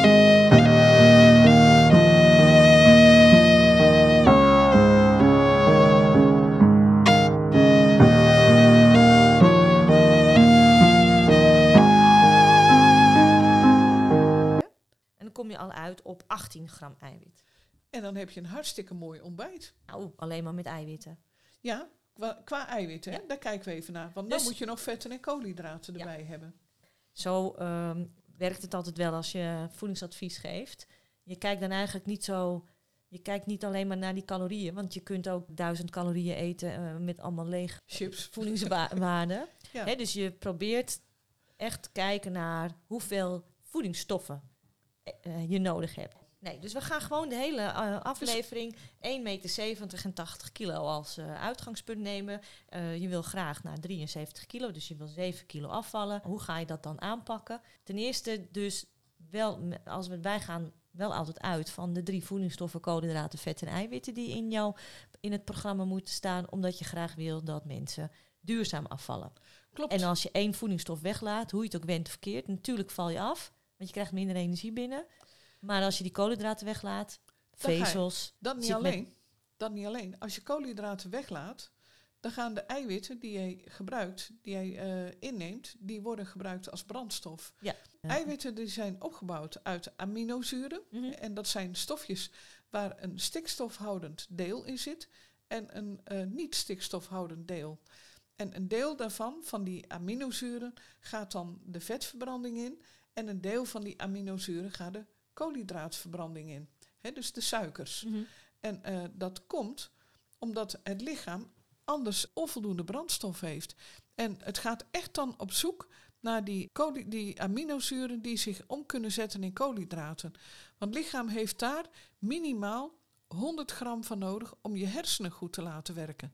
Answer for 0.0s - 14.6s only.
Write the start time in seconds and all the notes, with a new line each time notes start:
Already playing: G#1 G#2 D#3 G#3 C4
0.04 G#3 D#5
0.51 D#1 D#2 D#5
0.58 F5
0.66 D#5
0.99 A#2
1.44 D#3 F5
1.92 F3 D#5
2.38 D#3
2.85 A#2
3.32 F3
3.80 D#3
4.26 C#2 C#5
4.72 G#2 C5
5.19 C#3 C#5
5.67 D#3
6.14 C#3
6.60 G#2
7.06 D#3 F5
7.53 C#3 D#5
8.00 D#1 D#2 D#5
8.47 A#2
8.94 D#3 F5
9.41 F3 C#5
9.89 D#3 D#5
10.35 A#2 F5
10.81 F3
11.28 D#3 D#5
11.75 G#1 G#2 G#5
12.22 D#3
12.69 C4
13.15 D#4
13.63 C4
14.10 D#3